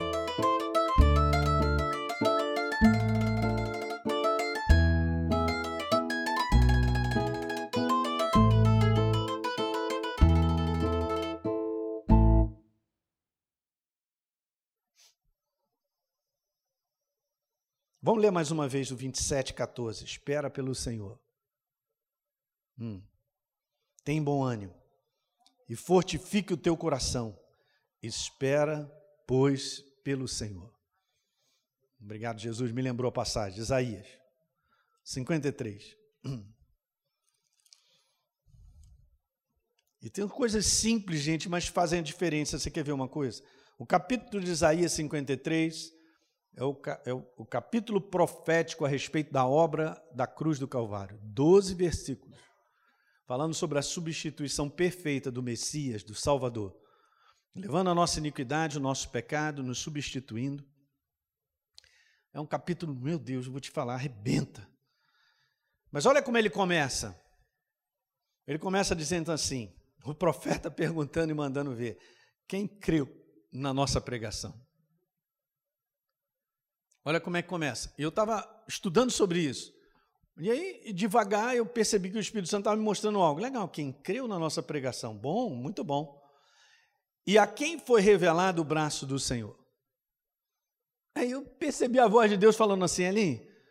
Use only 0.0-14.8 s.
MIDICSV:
0, 0, Header, 1, 4, 480
1, 0, Start_track
1, 0, Key_signature, 0, "minor"
1, 0, Tempo, 612870
1, 775, Time_signature, 3, 2, 24, 8
1, 7018, Tempo, 621762
1, 11494, End_track
2, 0, Start_track
2, 0, Title_t, "Mandolin"
2, 0, Program_c, 0, 25
2, 0, Note_on_c, 0, 74, 73
2, 83, Note_off_c, 0, 74, 0
2, 103, Note_on_c, 0, 76, 83
2, 202, Note_off_c, 0, 76, 0
2, 216, Note_on_c, 0, 71, 78
2, 306, Note_off_c, 0, 71, 0
2, 333, Note_on_c, 0, 72, 87
2, 432, Note_off_c, 0, 72, 0
2, 467, Note_on_c, 0, 74, 80
2, 507, Note_off_c, 0, 74, 0
2, 585, Note_on_c, 0, 76, 92
2, 673, Note_off_c, 0, 76, 0
2, 690, Note_on_c, 0, 72, 77
2, 782, Note_off_c, 0, 72, 0
2, 791, Note_on_c, 0, 74, 91
2, 899, Note_off_c, 0, 74, 0
2, 908, Note_on_c, 0, 76, 74
2, 1019, Note_off_c, 0, 76, 0
2, 1041, Note_on_c, 0, 77, 98
2, 1105, Note_off_c, 0, 77, 0
2, 1115, Note_on_c, 0, 77, 70
2, 1138, Note_off_c, 0, 77, 0
2, 1141, Note_on_c, 0, 76, 87
2, 1245, Note_off_c, 0, 76, 0
2, 1270, Note_on_c, 0, 77, 66
2, 1377, Note_off_c, 0, 77, 0
2, 1399, Note_on_c, 0, 76, 72
2, 1504, Note_off_c, 0, 76, 0
2, 1510, Note_on_c, 0, 74, 78
2, 1612, Note_off_c, 0, 74, 0
2, 1640, Note_on_c, 0, 77, 82
2, 1734, Note_off_c, 0, 77, 0
2, 1761, Note_on_c, 0, 76, 86
2, 1873, Note_off_c, 0, 76, 0
2, 1874, Note_on_c, 0, 74, 83
2, 1992, Note_off_c, 0, 74, 0
2, 2008, Note_on_c, 0, 77, 79
2, 2101, Note_off_c, 0, 77, 0
2, 2128, Note_on_c, 0, 81, 81
2, 2219, Note_off_c, 0, 81, 0
2, 2228, Note_on_c, 0, 77, 83
2, 2280, Note_off_c, 0, 77, 0
2, 2299, Note_on_c, 0, 77, 67
2, 2340, Note_off_c, 0, 77, 0
2, 2349, Note_on_c, 0, 77, 62
2, 2401, Note_off_c, 0, 77, 0
2, 2417, Note_on_c, 0, 77, 54
2, 2457, Note_off_c, 0, 77, 0
2, 2466, Note_on_c, 0, 77, 49
2, 2504, Note_off_c, 0, 77, 0
2, 2513, Note_on_c, 0, 77, 57
2, 2548, Note_off_c, 0, 77, 0
2, 2558, Note_on_c, 0, 77, 54
2, 2616, Note_off_c, 0, 77, 0
2, 2639, Note_on_c, 0, 77, 47
2, 2670, Note_off_c, 0, 77, 0
2, 2680, Note_on_c, 0, 77, 59
2, 2726, Note_off_c, 0, 77, 0
2, 2735, Note_on_c, 0, 77, 37
2, 2791, Note_off_c, 0, 77, 0
2, 2800, Note_on_c, 0, 77, 50
2, 2853, Note_off_c, 0, 77, 0
2, 2863, Note_on_c, 0, 77, 52
2, 2919, Note_off_c, 0, 77, 0
2, 2928, Note_on_c, 0, 77, 53
2, 2980, Note_off_c, 0, 77, 0
2, 2989, Note_on_c, 0, 77, 55
2, 3037, Note_off_c, 0, 77, 0
2, 3055, Note_on_c, 0, 77, 60
2, 3097, Note_off_c, 0, 77, 0
2, 3206, Note_on_c, 0, 74, 86
2, 3311, Note_off_c, 0, 74, 0
2, 3320, Note_on_c, 0, 76, 67
2, 3431, Note_off_c, 0, 76, 0
2, 3439, Note_on_c, 0, 77, 93
2, 3544, Note_off_c, 0, 77, 0
2, 3565, Note_on_c, 0, 81, 84
2, 3665, Note_off_c, 0, 81, 0
2, 3682, Note_on_c, 0, 80, 93
2, 4126, Note_off_c, 0, 80, 0
2, 4164, Note_on_c, 0, 76, 62
2, 4273, Note_off_c, 0, 76, 0
2, 4292, Note_on_c, 0, 77, 77
2, 4411, Note_off_c, 0, 77, 0
2, 4418, Note_on_c, 0, 76, 75
2, 4526, Note_off_c, 0, 76, 0
2, 4539, Note_on_c, 0, 74, 72
2, 4633, Note_off_c, 0, 74, 0
2, 4633, Note_on_c, 0, 76, 94
2, 4673, Note_off_c, 0, 76, 0
2, 4777, Note_on_c, 0, 80, 89
2, 4893, Note_off_c, 0, 80, 0
2, 4906, Note_on_c, 0, 81, 98
2, 4979, Note_off_c, 0, 81, 0
2, 4984, Note_on_c, 0, 84, 75
2, 5002, Note_off_c, 0, 84, 0
2, 5009, Note_on_c, 0, 83, 97
2, 5102, Note_off_c, 0, 83, 0
2, 5105, Note_on_c, 0, 80, 89
2, 5161, Note_off_c, 0, 80, 0
2, 5182, Note_on_c, 0, 80, 72
2, 5229, Note_off_c, 0, 80, 0
2, 5238, Note_on_c, 0, 80, 73
2, 5269, Note_off_c, 0, 80, 0
2, 5278, Note_on_c, 0, 80, 53
2, 5338, Note_off_c, 0, 80, 0
2, 5348, Note_on_c, 0, 80, 54
2, 5376, Note_off_c, 0, 80, 0
2, 5386, Note_on_c, 0, 80, 54
2, 5433, Note_off_c, 0, 80, 0
2, 5442, Note_on_c, 0, 80, 63
2, 5500, Note_off_c, 0, 80, 0
2, 5515, Note_on_c, 0, 80, 57
2, 5561, Note_off_c, 0, 80, 0
2, 5570, Note_on_c, 0, 80, 70
2, 5622, Note_off_c, 0, 80, 0
2, 5639, Note_on_c, 0, 80, 45
2, 5682, Note_off_c, 0, 80, 0
2, 5691, Note_on_c, 0, 80, 55
2, 5741, Note_off_c, 0, 80, 0
2, 5751, Note_on_c, 0, 80, 48
2, 5803, Note_off_c, 0, 80, 0
2, 5812, Note_on_c, 0, 80, 61
2, 5861, Note_off_c, 0, 80, 0
2, 5871, Note_on_c, 0, 80, 64
2, 5916, Note_off_c, 0, 80, 0
2, 5926, Note_on_c, 0, 80, 80
2, 5972, Note_off_c, 0, 80, 0
2, 6056, Note_on_c, 0, 71, 88
2, 6179, Note_off_c, 0, 71, 0
2, 6182, Note_on_c, 0, 72, 86
2, 6298, Note_off_c, 0, 72, 0
2, 6301, Note_on_c, 0, 74, 94
2, 6417, Note_on_c, 0, 76, 97
2, 6423, Note_off_c, 0, 74, 0
2, 6524, Note_on_c, 0, 72, 94
2, 6539, Note_off_c, 0, 76, 0
2, 6648, Note_off_c, 0, 72, 0
2, 6662, Note_on_c, 0, 71, 74
2, 6770, Note_off_c, 0, 71, 0
2, 6774, Note_on_c, 0, 69, 81
2, 6900, Note_off_c, 0, 69, 0
2, 6900, Note_on_c, 0, 68, 84
2, 7015, Note_on_c, 0, 69, 59
2, 7020, Note_off_c, 0, 68, 0
2, 7131, Note_off_c, 0, 69, 0
2, 7152, Note_on_c, 0, 71, 81
2, 7260, Note_off_c, 0, 71, 0
2, 7263, Note_on_c, 0, 72, 81
2, 7302, Note_off_c, 0, 72, 0
2, 7389, Note_on_c, 0, 71, 81
2, 7490, Note_off_c, 0, 71, 0
2, 7493, Note_on_c, 0, 69, 81
2, 7612, Note_off_c, 0, 69, 0
2, 7619, Note_on_c, 0, 71, 79
2, 7741, Note_off_c, 0, 71, 0
2, 7744, Note_on_c, 0, 72, 87
2, 7782, Note_off_c, 0, 72, 0
2, 7847, Note_on_c, 0, 71, 66
2, 7953, Note_off_c, 0, 71, 0
2, 7956, Note_on_c, 0, 69, 69
2, 8021, Note_off_c, 0, 69, 0
2, 8043, Note_on_c, 0, 69, 45
2, 8084, Note_off_c, 0, 69, 0
2, 8093, Note_on_c, 0, 69, 54
2, 8137, Note_off_c, 0, 69, 0
2, 8146, Note_on_c, 0, 69, 44
2, 8189, Note_off_c, 0, 69, 0
2, 8198, Note_on_c, 0, 69, 47
2, 8254, Note_off_c, 0, 69, 0
2, 8263, Note_on_c, 0, 69, 50
2, 8318, Note_off_c, 0, 69, 0
2, 8336, Note_on_c, 0, 69, 45
2, 8383, Note_off_c, 0, 69, 0
2, 8393, Note_on_c, 0, 69, 45
2, 8430, Note_off_c, 0, 69, 0
2, 8440, Note_on_c, 0, 69, 53
2, 8474, Note_off_c, 0, 69, 0
2, 8483, Note_on_c, 0, 69, 38
2, 8524, Note_off_c, 0, 69, 0
2, 8533, Note_on_c, 0, 69, 39
2, 8590, Note_off_c, 0, 69, 0
2, 8599, Note_on_c, 0, 69, 39
2, 8656, Note_off_c, 0, 69, 0
2, 8665, Note_on_c, 0, 69, 42
2, 8709, Note_off_c, 0, 69, 0
2, 8718, Note_on_c, 0, 69, 47
2, 8755, Note_off_c, 0, 69, 0
2, 8764, Note_on_c, 0, 69, 59
2, 8830, Note_off_c, 0, 69, 0
2, 11494, End_track
3, 0, Start_track
3, 0, Title_t, "Nylon-string guitar"
3, 0, Program_c, 1, 24
3, 0, Note_on_c, 1, 64, 52
3, 0, Note_on_c, 1, 69, 41
3, 0, Note_on_c, 1, 72, 48
3, 204, Note_off_c, 1, 64, 0
3, 207, Note_off_c, 1, 69, 0
3, 207, Note_off_c, 1, 72, 0
3, 298, Note_on_c, 1, 64, 55
3, 303, Note_on_c, 1, 69, 43
3, 303, Note_on_c, 1, 72, 62
3, 680, Note_off_c, 1, 64, 0
3, 681, Note_off_c, 1, 69, 0
3, 683, Note_off_c, 1, 72, 0
3, 779, Note_on_c, 1, 50, 75
3, 1239, Note_off_c, 1, 50, 0
3, 1250, Note_on_c, 1, 62, 46
3, 1254, Note_on_c, 1, 65, 45
3, 1254, Note_on_c, 1, 69, 59
3, 1633, Note_off_c, 1, 62, 0
3, 1634, Note_off_c, 1, 65, 0
3, 1635, Note_off_c, 1, 69, 0
3, 1730, Note_on_c, 1, 62, 52
3, 1734, Note_on_c, 1, 65, 46
3, 1736, Note_on_c, 1, 69, 55
3, 2113, Note_off_c, 1, 62, 0
3, 2116, Note_off_c, 1, 65, 0
3, 2116, Note_off_c, 1, 69, 0
3, 2206, Note_on_c, 1, 57, 58
3, 2674, Note_off_c, 1, 57, 0
3, 2677, Note_on_c, 1, 62, 46
3, 2682, Note_on_c, 1, 65, 41
3, 2686, Note_on_c, 1, 69, 52
3, 3071, Note_off_c, 1, 62, 0
3, 3072, Note_off_c, 1, 65, 0
3, 3076, Note_off_c, 1, 69, 0
3, 3172, Note_on_c, 1, 62, 44
3, 3179, Note_on_c, 1, 65, 40
3, 3183, Note_on_c, 1, 69, 48
3, 3565, Note_off_c, 1, 62, 0
3, 3569, Note_off_c, 1, 65, 0
3, 3570, Note_off_c, 1, 69, 0
3, 3677, Note_on_c, 1, 52, 62
3, 4140, Note_off_c, 1, 52, 0
3, 4150, Note_on_c, 1, 59, 42
3, 4153, Note_on_c, 1, 64, 42
3, 4157, Note_on_c, 1, 68, 52
3, 4533, Note_off_c, 1, 59, 0
3, 4533, Note_off_c, 1, 64, 0
3, 4537, Note_off_c, 1, 68, 0
3, 4632, Note_on_c, 1, 59, 45
3, 4633, Note_on_c, 1, 64, 42
3, 4638, Note_on_c, 1, 68, 50
3, 5013, Note_off_c, 1, 59, 0
3, 5013, Note_off_c, 1, 64, 0
3, 5016, Note_off_c, 1, 68, 0
3, 5122, Note_on_c, 1, 47, 69
3, 5577, Note_off_c, 1, 47, 0
3, 5600, Note_on_c, 1, 64, 46
3, 5601, Note_on_c, 1, 59, 44
3, 5607, Note_on_c, 1, 68, 57
3, 5974, Note_off_c, 1, 64, 0
3, 5975, Note_off_c, 1, 59, 0
3, 5979, Note_off_c, 1, 68, 0
3, 6077, Note_on_c, 1, 59, 52
3, 6079, Note_on_c, 1, 64, 44
3, 6086, Note_on_c, 1, 68, 54
3, 6454, Note_off_c, 1, 59, 0
3, 6454, Note_off_c, 1, 64, 0
3, 6459, Note_off_c, 1, 68, 0
3, 6546, Note_on_c, 1, 57, 72
3, 7008, Note_off_c, 1, 57, 0
3, 7021, Note_on_c, 1, 64, 51
3, 7026, Note_on_c, 1, 69, 46
3, 7028, Note_on_c, 1, 72, 60
3, 7402, Note_off_c, 1, 64, 0
3, 7403, Note_off_c, 1, 69, 0
3, 7406, Note_off_c, 1, 72, 0
3, 7493, Note_on_c, 1, 64, 49
3, 7499, Note_on_c, 1, 69, 47
3, 7503, Note_on_c, 1, 72, 50
3, 7879, Note_off_c, 1, 64, 0
3, 7882, Note_off_c, 1, 69, 0
3, 7884, Note_off_c, 1, 72, 0
3, 7982, Note_on_c, 1, 52, 64
3, 8444, Note_off_c, 1, 52, 0
3, 8454, Note_on_c, 1, 64, 47
3, 8461, Note_on_c, 1, 69, 44
3, 8463, Note_on_c, 1, 72, 52
3, 8846, Note_off_c, 1, 64, 0
3, 8848, Note_off_c, 1, 69, 0
3, 8850, Note_off_c, 1, 72, 0
3, 8935, Note_on_c, 1, 64, 47
3, 8943, Note_on_c, 1, 69, 40
3, 8948, Note_on_c, 1, 72, 52
3, 9329, Note_off_c, 1, 64, 0
3, 9334, Note_off_c, 1, 69, 0
3, 9335, Note_off_c, 1, 72, 0
3, 9430, Note_on_c, 1, 45, 51
3, 9436, Note_on_c, 1, 52, 48
3, 9439, Note_on_c, 1, 64, 44
3, 9441, Note_on_c, 1, 69, 45
3, 9445, Note_on_c, 1, 72, 49
3, 9448, Note_on_c, 1, 81, 57
3, 9664, Note_off_c, 1, 45, 0
3, 9667, Note_off_c, 1, 52, 0
3, 9668, Note_off_c, 1, 64, 0
3, 9670, Note_off_c, 1, 69, 0
3, 9670, Note_off_c, 1, 72, 0
3, 9673, Note_off_c, 1, 81, 0
3, 11494, End_track
4, 0, Start_track
4, 0, Title_t, "Upright bass"
4, 0, Program_c, 2, 32
4, 769, Note_on_c, 2, 38, 101
4, 1390, Note_off_c, 2, 38, 0
4, 2203, Note_on_c, 2, 33, 89
4, 2833, Note_off_c, 2, 33, 0
4, 3676, Note_on_c, 2, 40, 106
4, 4299, Note_off_c, 2, 40, 0
4, 5107, Note_on_c, 2, 35, 85
4, 5726, Note_off_c, 2, 35, 0
4, 6542, Note_on_c, 2, 33, 103
4, 7165, Note_off_c, 2, 33, 0
4, 7985, Note_on_c, 2, 40, 107
4, 8611, Note_off_c, 2, 40, 0
4, 9439, Note_on_c, 2, 33, 94
4, 9669, Note_off_c, 2, 33, 0
4, 11494, End_track
0, 0, End_of_file